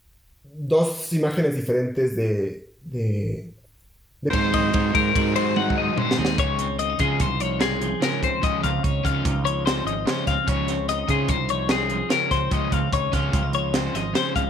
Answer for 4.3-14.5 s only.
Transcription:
<<
  \new Staff \with { instrumentName = "Clean electric guitar" } { \time 5/4 \key des \major \tempo 4 = 147 c''8 ees''4 bes'4 c''8 ges''8 ees''8 c''8 aes'8 | des''4 ees''8 aes'8 c''8 des''8 aes'4 bes'8 c''8 | ees''8 f''8 des''8 f''4 des''8 c''8 ees''8 c''8 f''8 | des''4 ees''8 aes'8 c''8 des''8 aes'4 bes'8 c''8 |
ees''8 f''8 des''8 f''4 des''8 c''8 ees''8 c''8 f''8 | }
  \new Staff \with { instrumentName = "Trumpet" } { \time 5/4 \key des \major c''1 r4 | r1 r4 | r1 r4 | r1 r4 |
r1 r4 | }
  \new Staff \with { instrumentName = "Clean electric guitar" } { \time 5/4 \key des \major << { ees'8 c'8 ees'4 ges'8 c'8 ees'4 c'16 ees'16 c'8 | r8 c'8 c'16 ees'16 f'8 ees'4 c'4. c'8 | r8 c'8 ees'8 f'8 ees'4 c'4. c'8 | r8 c'8 ees'8 f'8 ees'4 c'4. c'8 |
r8 c'8 ees'8 f'8 c'16 ees'8. c'4. c'8 | } \\ { <aes, ees>4 ees4. aes,4. aes,4 | des2~ des8 f4 f8 des4 | des2~ des8 f4 f8 des4 | des2~ des8 f4 f8 des4 |
des2~ des8 f4 f8 des4 | } >> }
  \new Staff \with { instrumentName = "Overdriven electric guitar" } { \clef bass \time 5/4 \key des \major <aes, ees ges c' ees'>8 <ges c' ees'>8 <aes, ees ges c' ees'>8 <ges c' ees'>8 <ees ges c' ees'>8 <aes, ees ges c' ees'>8 <ees ges c' ees'>8 <ges c' ees'>8 <aes, ees ges c' ees'>8 <ges c' ees'>8 | <des f aes des'>8 r4 <des f aes des'>8 r4 <des f aes des'>8 r8 <des f aes des'>8 r8 | <des f aes des'>8 r4 <des f aes des'>8 r4 <des f aes des'>8 r8 <des f aes des'>8 r8 | <des f aes des'>8 r4 <des f aes des'>8 r4 <des f aes des'>8 r8 <des f aes des'>8 r8 |
<des f aes des'>8 r4 <des f aes des'>8 r4 <des f aes des'>8 r8 <des f aes des'>8 r8 | }
  \new Staff \with { instrumentName = "Fingered electric bass" } { \clef bass \time 5/4 \key des \major aes,4 aes,8 aes,8 aes,2 r8 ees,8 | des,4. des8 c,2 r8 des,8 | des,8 des,8 des,8 des,8 des,4. aes,,8 r8 des,16 r16 | des,4. des8 c,2 r8 des,8 |
des,8 des,8 des,8 des,8 des,4. aes,,8 r8 des,8 | }
  \new DrumStaff \with { instrumentName = "Drums" } \drummode { \time 5/4 <bd cymr>8 <bd cymr>8 <bd cymr>8 <bd cymr>8 <bd cymr>8 cymr8 \tuplet 3/2 { tommh8 bd8 r8 toml8 sn8 sn8 } | <hh bd>8 hh8 hh8 <hh bd>8 <hh bd>8 hh8 <hh sn>8 hh8 <hh sn>8 <hh bd>8 | <hh bd>8 <hh bd>8 <hh bd>8 <hh bd>8 <hh bd>8 hh8 <hh sn>8 hh8 <hh sn>8 <hh bd sn>8 | <hh bd>8 <hh sn>8 <hh sn>8 <hh bd>8 <hh bd>8 hh8 <hh sn>8 hh8 <hh sn>8 <hh bd sn>8 |
<hh bd>8 <hh bd>8 <hh bd>8 <hh bd sn>8 <hh bd>8 hh8 <hh sn>8 <hh sn>8 <hh sn>8 <hh bd>8 | }
>>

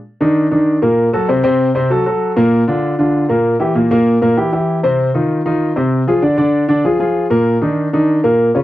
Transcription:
\new Staff \with { instrumentName = "Grand piano" } { \time 4/4 \key g \phrygian \tempo 4 = 194 r8 <ees d' ees'>4 <ees d' ees'>4 <bes, bes bes'>4 <ges ges' a'>8 | <c c' c''>8 <c c' c''>4 <c c' c''>8 <fis fis' a'>8 <fis fis' a'>4 <bes, bes bes'>8~ | <bes, bes bes'>8 <d d' f'>4 <d d' f'>4 <bes, bes bes'>4 <fes fes' g'>8 | <bes, bes bes'>8 <bes, bes bes'>4 <bes, bes bes'>8 <e e' g'>8 <e e' g'>4 <c c' c''>8~ |
<c c' c''>8 <ees ees' f'>4 <ees ees' f'>4 <c c' c''>4 <f f' aes'>8 | <d d' d''>8 <d d' d''>4 <d d' d''>8 <f f' aes'>8 <f f' aes'>4 <bes, bes bes'>8~ | <bes, bes bes'>8 <ees d' ees'>4 <ees d' ees'>4 <bes, bes bes'>4 <des des' f'>8 | }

